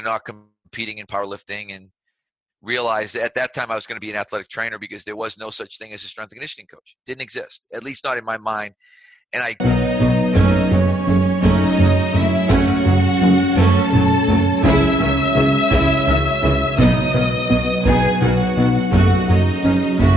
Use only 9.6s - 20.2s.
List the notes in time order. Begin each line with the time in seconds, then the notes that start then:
Already playing: F#3 B3 B4 C#5
9.64 B1 B2 D#3 F#3 D#4 D#5
10.00 B1 B2 F#3 B3 D#4
10.35 F#1 F#2 F#3 A3 C#4 D#4 F#4 C#5 D#5, taiko
10.71 F#1 F#2 F#3 G#3 C#4 F#4 C#5
11.07 F#1 F#2 F#3 G#3 A3 C#4
11.42 F#1 F#2 F#3 A3 C#4 D#4 D#5, taiko
11.78 F#1 F#2 F#3 G#3 A3
12.14 F#1 F#2 G#3 A3 E4 E5
12.49 F#1 F#2 F#3 A3 C#4 F#4 F#5, taiko
12.85 F#1 F#2 F#3 G#3 F#4
13.21 F#1 F#2 F#3 G#3 A3 C#4
13.56 F#1 F#2 F#3 A3 C#4 A4 A5, taiko high
13.92 F#1 F#2 F#3 A3, taiko mid
14.28 F#1 F#2 F#3 A3, taiko low
14.64 C#2 C#3 G#3 E4 E5 E6, taiko
14.99 C#2 C#3 D#3 C#4
15.35 C#2 C#3 D#3 E3 G#3
15.71 C#2 C#3 G#3 E4, taiko
16.06 C#2 C#3 D#3 E3 C#4
16.43 C#2 C#3 D#3 E3
16.78 B1 B2 F#3 B3 D#4 F#4 B4 D#5 D#6, taiko
17.14 B1 B2 D#3 F#3 B4
17.50 B1 B2 F#3 B3 F#4
17.85 B1 B2 B3 D#4 G#4 G#5, taiko
18.21 B1 B2 D#3 F#3 D#4 F#4 F#5
18.57 B1 B2 F#3 B3 D#4
18.92 F#1 F#2 F#3 A3 C#4 F#4 G#4 F#5, taiko
19.28 F#1 F#2 F#3 A3 D#4 F#4 D#5
19.64 F#1 F#2 F#3 G#3 C#4
19.99 F#1 F#2 F#3 A3 E4 F#4 E5, taiko